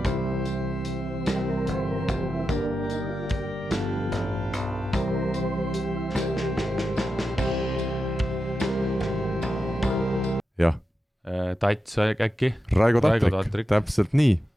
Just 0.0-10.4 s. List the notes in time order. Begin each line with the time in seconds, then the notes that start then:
Already playing: G5
0.04 C2 C3 E3 G3 C4 D#4 G4 C5 E5 C6, kick, closed hi-hat, tambourine
0.12 E4
0.45 closed hi-hat, tambourine
0.85 closed hi-hat
1.26 C2 G3 C4 E4 G4 A#4, snare, closed hi-hat, tambourine
1.49 A#4
1.67 G1 C5, closed hi-hat
1.90 A#4
2.08 F1 G4, kick, closed hi-hat, tambourine
2.31 E4
2.48 G1 G2 D3 G3 A#3 D4 G4 A#4 D5 A#5, kick, closed hi-hat, tambourine
2.90 D#4, closed hi-hat, tambourine
3.10 F4
3.29 G4, kick, closed hi-hat
3.68 G1 G2 F3 A3 B3 D4 F4 G4 B4 F5 A5, snare, closed hi-hat, tambourine
3.73 A4
4.11 A1, snare, closed hi-hat
4.53 B1, closed hi-hat, tambourine
4.92 C2 C3 E3 G3 C4 E4 G4 A#4 C5 E5 C6, kick, closed hi-hat, tambourine
5.34 C5, closed hi-hat, tambourine
5.74 G4, closed hi-hat
5.95 E4
6.15 C2 E3 G3 C4 E4 G4 A#4, snare, tambourine
6.23 C5
6.37 snare
6.57 G#1, snare
6.78 snare
6.97 A#1, snare, tambourine
7.19 snare
7.38 C2 C3 E3 G3 C4 E4 G4 C5 E5 G5 C6, kick, crash, tambourine
7.79 ride, tambourine
8.19 kick, ride
8.60 C2 G3 C4 E4 G4 G#4, snare, ride, tambourine
8.68 A#4
9.00 G#1, snare, ride
9.42 A#1, ride, tambourine
9.82 C2 C3 G3 C4 E4 G4 G#4, kick, ride, tambourine
9.90 A#4
10.24 ride, tambourine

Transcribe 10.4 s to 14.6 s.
jah. Tats äkki? Raigo Tatrik, täpselt nii